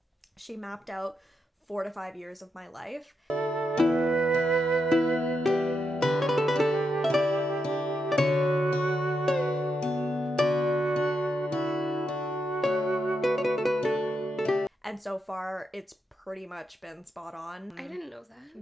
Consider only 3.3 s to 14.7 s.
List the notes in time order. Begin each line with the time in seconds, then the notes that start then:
Already playing: D3 D4 E4 F#4 A4
3.77 E2 E4 B4
4.34 E4
4.91 B3 E4
5.46 G3 G4
6.00 D3 G4 B4
6.22 C#5
6.29 B4
6.38 A4
6.48 B4
6.56 D4
6.60 A4
7.04 E5
7.10 E4
7.14 D5
7.64 D4
8.12 D5
8.17 D3 F#4 C#5
8.72 F#4
9.28 D4 B4
9.82 B3
10.37 D3 F#4 D5
10.96 D4
11.51 E4 F#4
12.07 D4 F#4
12.64 A3 C#5
13.24 B4
13.38 C#5
13.45 B4
13.58 A4
13.65 B4
13.83 D4 A4
14.39 A4
14.45 A3 G4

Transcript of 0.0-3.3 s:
She mapped out four to five years of my life.